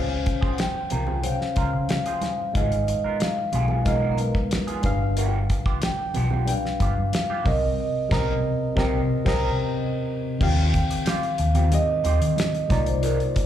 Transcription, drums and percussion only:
0.26 kick medium
0.26 closed hi-hat medium
0.26 muted conga soft
0.43 kick medium
0.58 snare loud
0.58 closed hi-hat medium
0.58 high conga medium
0.90 closed hi-hat medium
0.90 low conga medium
1.07 low conga medium
1.24 closed hi-hat medium
1.24 muted conga soft
1.41 snare soft
1.56 kick medium
1.56 closed hi-hat medium
1.56 muted conga soft
1.88 snare loud
1.88 closed hi-hat medium
1.88 high conga medium
2.06 closed hi-hat medium
2.21 snare soft
2.21 closed hi-hat medium
2.21 high conga medium
2.55 kick loud
2.55 closed hi-hat medium
2.72 closed hi-hat soft
2.87 closed hi-hat medium
2.87 muted conga soft
3.20 snare loud
3.20 closed hi-hat medium
3.20 high conga medium
3.52 closed hi-hat medium
3.52 low conga medium
3.68 low conga medium
3.85 kick medium
3.85 closed hi-hat medium
3.85 muted conga medium
4.18 closed hi-hat medium
4.18 muted conga medium
4.35 kick medium
4.51 snare loud
4.51 closed hi-hat medium
4.51 high conga medium
4.68 closed hi-hat medium
4.83 kick loud
4.83 closed hi-hat medium
4.83 high conga medium
5.17 closed hi-hat medium
5.50 kick medium
5.50 closed hi-hat medium
5.66 kick medium
5.82 snare loud
5.82 closed hi-hat medium
5.82 high conga medium
6.14 closed hi-hat medium
6.14 low conga medium
6.30 low conga medium
6.48 closed hi-hat medium
6.48 muted conga medium
6.66 snare soft
6.80 kick medium
6.80 closed hi-hat medium
6.80 muted conga medium
7.13 snare loud
7.13 closed hi-hat medium
7.13 high conga medium
7.46 kick loud
7.46 open hi-hat soft
7.46 high conga medium
8.11 kick loud
8.11 snare loud
8.11 crash medium
8.77 kick loud
8.77 snare loud
9.26 kick loud
9.26 snare loud
9.26 crash medium
10.41 kick loud
10.41 crash loud
10.58 closed hi-hat soft
10.73 kick medium
10.73 closed hi-hat medium
10.73 muted conga soft
10.91 closed hi-hat medium
11.06 snare loud
11.06 closed hi-hat medium
11.06 high conga medium
11.23 closed hi-hat soft
11.38 closed hi-hat medium
11.55 closed hi-hat medium
11.55 low conga medium
11.72 closed hi-hat medium
11.72 muted conga medium
12.04 closed hi-hat medium
12.04 muted conga medium
12.22 closed hi-hat medium
12.36 snare loud
12.36 closed hi-hat medium
12.36 high conga medium
12.55 closed hi-hat soft
12.70 kick loud
12.70 snare soft
12.70 closed hi-hat medium
12.70 high conga medium
12.86 closed hi-hat soft
13.03 closed hi-hat medium
13.20 closed hi-hat soft
13.35 kick medium
13.35 closed hi-hat medium
13.35 muted conga soft

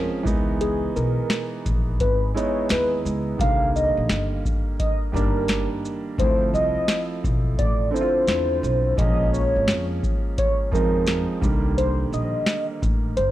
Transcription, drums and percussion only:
0.25 kick medium
0.25 shaker soft
0.61 closed hi-hat medium
0.97 shaker medium
1.30 finger snap medium
1.30 snare loud
1.30 closed hi-hat medium
1.66 kick loud
1.66 closed hi-hat soft
1.66 shaker soft
2.00 kick medium
2.00 closed hi-hat medium
2.37 closed hi-hat medium
2.37 shaker soft
2.69 finger snap medium
2.69 snare loud
2.69 closed hi-hat medium
3.06 shaker medium
3.39 kick loud
3.39 closed hi-hat medium
3.76 shaker medium
4.09 finger snap medium
4.09 snare loud
4.09 closed hi-hat medium
4.45 kick medium
4.45 shaker soft
4.80 kick medium
4.80 closed hi-hat medium
5.14 kick medium
5.14 shaker soft
5.48 finger snap medium
5.48 snare loud
5.48 closed hi-hat medium
5.85 shaker medium
6.18 kick loud
6.18 closed hi-hat medium
6.55 shaker medium
6.88 finger snap medium
6.88 snare loud
6.88 closed hi-hat medium
7.24 kick medium
7.24 shaker soft
7.59 kick medium
7.59 closed hi-hat medium
7.96 shaker medium
8.27 finger snap medium
8.27 snare loud
8.27 closed hi-hat medium
8.64 shaker soft
8.98 kick loud
8.98 closed hi-hat medium
9.34 shaker soft
9.68 finger snap medium
9.68 snare loud
9.68 closed hi-hat medium
10.03 kick medium
10.03 shaker soft
10.38 kick medium
10.38 closed hi-hat medium
10.72 kick medium
10.72 shaker soft
11.07 finger snap medium
11.07 snare loud
11.07 closed hi-hat medium
11.42 kick loud
11.42 shaker medium
11.78 closed hi-hat medium
12.13 shaker medium
12.46 finger snap medium
12.46 snare loud
12.46 closed hi-hat medium
12.82 kick loud
12.82 closed hi-hat soft
12.82 shaker soft
13.17 closed hi-hat medium

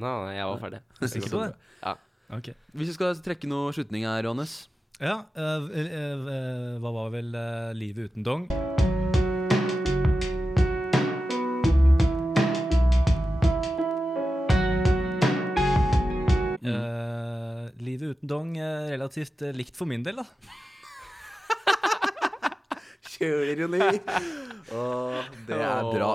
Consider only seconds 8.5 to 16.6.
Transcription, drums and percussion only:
8.78 kick loud
8.78 closed hi-hat loud
9.14 kick medium
9.14 closed hi-hat medium
9.50 cross-stick medium
9.50 snare loud
9.50 closed hi-hat loud
9.69 closed hi-hat medium
9.86 closed hi-hat medium
10.05 kick medium
10.21 closed hi-hat medium
10.57 kick loud
10.57 closed hi-hat medium
10.93 cross-stick medium
10.93 snare loud
10.93 closed hi-hat loud
11.30 closed hi-hat medium
11.64 kick loud
11.64 closed hi-hat medium
12.00 kick medium
12.00 closed hi-hat medium
12.36 cross-stick medium
12.36 snare loud
12.36 closed hi-hat loud
12.55 closed hi-hat medium
12.72 closed hi-hat medium
12.92 closed hi-hat medium
13.07 kick medium
13.07 closed hi-hat medium
13.42 kick loud
13.42 closed hi-hat medium
13.63 closed hi-hat medium
14.50 kick loud
14.50 closed hi-hat medium
14.85 kick medium
14.85 closed hi-hat medium
15.22 cross-stick medium
15.22 snare loud
15.22 closed hi-hat loud
15.57 open hi-hat medium
15.76 kick loud
15.93 kick medium
15.93 closed hi-hat medium
16.28 kick loud
16.28 closed hi-hat medium

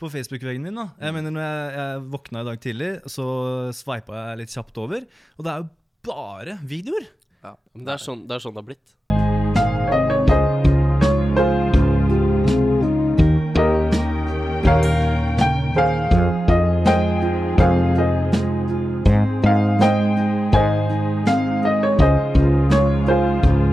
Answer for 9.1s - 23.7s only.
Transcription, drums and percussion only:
9.18 closed hi-hat soft
9.54 snare medium
9.54 closed hi-hat medium
9.91 closed hi-hat soft
10.27 kick medium
10.27 closed hi-hat medium
10.64 kick medium
10.64 closed hi-hat medium
11.01 snare medium
11.01 closed hi-hat medium
11.37 closed hi-hat medium
11.74 kick medium
11.74 closed hi-hat medium
12.10 closed hi-hat medium
12.46 snare medium
12.46 closed hi-hat medium
12.82 closed hi-hat soft
13.18 kick medium
13.18 closed hi-hat medium
13.54 closed hi-hat medium
13.91 snare medium
13.91 closed hi-hat medium
14.28 closed hi-hat medium
14.64 kick medium
14.64 closed hi-hat medium
15.01 closed hi-hat medium
15.37 snare medium
15.37 closed hi-hat medium
15.74 closed hi-hat soft
16.11 kick medium
16.11 closed hi-hat medium
16.48 kick medium
16.48 closed hi-hat soft
16.84 snare medium
16.84 closed hi-hat medium
17.21 closed hi-hat soft
17.58 kick medium
17.58 closed hi-hat medium
17.95 closed hi-hat medium
18.32 snare medium
18.32 closed hi-hat medium
18.68 closed hi-hat soft
19.05 kick medium
19.05 closed hi-hat medium
19.42 closed hi-hat medium
19.80 snare medium
19.80 closed hi-hat medium
20.17 closed hi-hat soft
20.52 kick medium
20.52 closed hi-hat medium
20.90 closed hi-hat medium
21.25 snare medium
21.25 closed hi-hat medium
21.62 closed hi-hat soft
21.98 kick medium
21.98 closed hi-hat medium
22.34 kick medium
22.34 closed hi-hat soft
22.70 snare medium
22.70 closed hi-hat medium
23.06 closed hi-hat soft
23.43 kick medium
23.43 closed hi-hat medium

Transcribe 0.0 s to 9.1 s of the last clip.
på Facebook-veggen min. da Jeg mener Når jeg, jeg våkna i dag tidlig, så sveipa jeg litt kjapt over. Og det er jo bare videoer! Men det er sånn det er sånn det har blitt.